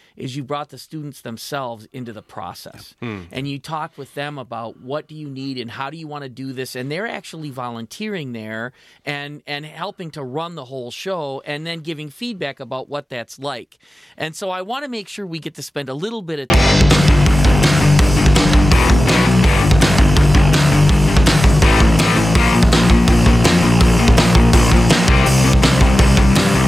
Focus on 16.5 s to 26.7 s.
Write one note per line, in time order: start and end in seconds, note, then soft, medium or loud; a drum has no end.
16.53 16.85 G1 medium
16.53 16.70 G2 medium
16.53 16.71 D3 medium
16.53 16.71 G3 loud
16.53 kick loud
16.53 crash loud
16.71 16.88 G2 medium
16.71 16.88 D3 medium
16.81 kick medium
16.89 17.05 G1 medium
16.89 17.07 G2 medium
16.89 17.07 D3 medium
16.89 snare loud
16.89 open hi-hat medium
17.08 17.23 G1 medium
17.08 17.25 G2 medium
17.08 17.25 D3 medium
17.08 kick medium
17.26 17.42 G1 medium
17.26 17.43 G2 medium
17.26 17.43 D3 medium
17.26 kick loud
17.26 open hi-hat medium
17.44 17.60 G1 medium
17.44 17.61 G2 medium
17.44 17.61 D3 medium
17.44 kick medium
17.62 17.78 D2 medium
17.62 17.79 G2 medium
17.62 17.79 D3 medium
17.62 snare loud
17.62 open hi-hat medium
17.80 17.96 G1 loud
17.80 17.97 G2 medium
17.80 17.97 D3 medium
17.99 18.14 G1 medium
17.99 18.15 G2 medium
17.99 18.16 D3 medium
17.99 kick loud
17.99 open hi-hat medium
18.17 18.32 G1 medium
18.17 18.33 G2 medium
18.17 18.34 D3 medium
18.26 kick medium
18.35 18.66 G1 medium
18.35 18.51 G2 medium
18.35 18.52 D3 medium
18.35 snare loud
18.35 open hi-hat medium
18.52 18.69 G2 medium
18.52 18.70 D3 medium
18.52 kick medium
18.71 18.87 E1 medium
18.71 18.88 E2 medium
18.71 18.89 B2 loud
18.71 18.89 E3 medium
18.71 kick loud
18.71 open hi-hat medium
18.89 19.09 E1 medium
18.89 19.06 E2 medium
18.89 19.06 B2 medium
18.89 kick medium
19.07 19.23 B1 medium
19.07 19.24 B2 loud
19.07 19.25 F#3 medium
19.07 19.25 B3 loud
19.07 snare loud
19.07 open hi-hat medium
19.25 19.41 B1 medium
19.25 19.42 B2 medium
19.25 19.42 F#3 medium
19.43 19.75 G1 medium
19.43 19.60 G2 medium
19.43 19.61 D3 loud
19.43 19.61 G3 medium
19.43 kick loud
19.43 open hi-hat medium
19.62 19.78 G2 medium
19.62 19.79 D3 medium
19.71 kick medium
19.80 19.96 G1 medium
19.80 19.97 G2 medium
19.80 19.97 D3 medium
19.80 snare loud
19.80 open hi-hat medium
19.98 20.14 G1 medium
19.98 20.15 G2 medium
19.98 20.15 D3 medium
19.98 kick medium
20.16 20.32 G1 medium
20.16 20.33 G2 medium
20.16 20.33 D3 medium
20.16 kick loud
20.16 open hi-hat medium
20.34 20.50 G1 medium
20.34 20.51 G2 medium
20.34 20.52 D3 medium
20.34 kick medium
20.53 20.68 D2 loud
20.53 20.69 G2 medium
20.53 20.70 D3 medium
20.53 snare loud
20.53 open hi-hat medium
20.71 20.87 G1 medium
20.71 20.88 G2 medium
20.71 20.88 D3 medium
20.89 21.05 G1 medium
20.89 21.06 G2 medium
20.89 21.06 D3 medium
20.89 kick loud
20.89 open hi-hat medium
21.07 21.23 G1 medium
21.07 21.24 G2 medium
21.07 21.24 D3 medium
21.17 kick medium
21.25 21.56 G#1 medium
21.25 21.42 G2 medium
21.25 21.43 D3 medium
21.25 snare loud
21.25 open hi-hat medium
21.44 21.61 G2 medium
21.44 21.61 D3 medium
21.44 kick medium
21.62 21.78 A1 medium
21.62 21.79 A2 medium
21.62 21.80 E3 loud
21.62 21.80 A3 loud
21.62 kick loud
21.62 open hi-hat medium
21.80 21.96 A1 medium
21.80 21.97 A2 medium
21.80 21.97 E3 medium
21.80 kick medium
21.98 22.14 A1 medium
21.98 22.16 A2 medium
21.98 22.17 E3 medium
21.98 22.17 A3 medium
21.98 snare loud
21.98 open hi-hat medium
22.17 22.32 A1 medium
22.17 22.33 A2 medium
22.17 22.34 E3 medium
22.35 22.66 A#1 medium
22.35 22.52 A#2 medium
22.35 22.53 F3 medium
22.35 22.53 A#3 loud
22.35 kick loud
22.35 open hi-hat medium
22.54 22.70 A#2 medium
22.54 22.70 F3 medium
22.63 kick medium
22.72 22.87 A#1 medium
22.72 22.88 A#2 medium
22.72 22.89 F3 medium
22.72 snare loud
22.72 open hi-hat medium
22.90 23.05 A#1 medium
22.90 23.07 A#2 medium
22.90 23.07 F3 medium
22.90 kick medium
23.08 23.23 A#1 medium
23.08 23.25 A#2 medium
23.08 23.25 F3 medium
23.08 kick loud
23.08 open hi-hat medium
23.26 23.41 A#1 medium
23.26 23.43 A#2 medium
23.26 23.43 F3 medium
23.26 kick medium
23.44 23.60 F2 medium
23.44 23.61 A#2 medium
23.44 23.61 F3 medium
23.44 snare loud
23.44 open hi-hat medium
23.62 23.78 A#1 medium
23.62 23.79 A#2 medium
23.62 23.79 F3 medium
23.80 23.96 A#1 medium
23.80 23.97 A#2 medium
23.80 23.97 F3 medium
23.80 kick loud
23.80 open hi-hat medium
23.99 24.14 A#1 medium
23.99 24.15 A#2 medium
23.99 24.16 F3 medium
24.08 kick medium
24.17 24.48 A#1 loud
24.17 24.34 A#2 medium
24.17 24.34 F3 medium
24.17 snare loud
24.17 open hi-hat medium
24.35 24.52 A#2 medium
24.35 24.52 F3 medium
24.35 kick medium
24.53 24.69 A#1 medium
24.53 24.70 A#2 medium
24.53 24.70 F3 loud
24.53 kick loud
24.53 open hi-hat medium
24.72 24.87 A#1 medium
24.72 24.88 A#2 medium
24.72 24.89 F3 medium
24.72 kick medium
24.89 25.05 A#1 medium
24.89 25.07 A#2 medium
24.89 25.07 F3 medium
24.89 snare loud
24.89 open hi-hat medium
25.08 25.23 C2 medium
25.08 25.24 C3 medium
25.08 25.25 G3 medium
25.08 25.26 C4 medium
25.08 kick loud
25.26 25.57 C2 loud
25.26 25.42 C3 medium
25.26 25.43 G3 medium
25.26 open hi-hat medium
25.44 25.61 C3 medium
25.44 25.61 G3 medium
25.53 kick medium
25.62 25.78 C2 medium
25.62 25.79 C3 medium
25.62 25.79 G3 medium
25.62 snare loud
25.62 open hi-hat medium
25.81 25.96 C2 medium
25.81 25.97 C3 medium
25.81 25.98 G3 medium
25.81 kick medium
25.99 26.15 C2 medium
25.99 26.16 C3 medium
25.99 26.16 G3 medium
25.99 kick loud
25.99 open hi-hat medium
26.17 26.33 C2 medium
26.17 26.34 C3 medium
26.17 26.34 G3 medium
26.17 kick medium
26.35 26.52 G2 medium
26.35 26.52 C3 medium
26.35 26.52 G3 medium
26.35 snare loud
26.35 open hi-hat medium
26.55 26.67 C2 medium
26.55 26.67 C3 medium
26.55 26.67 G3 medium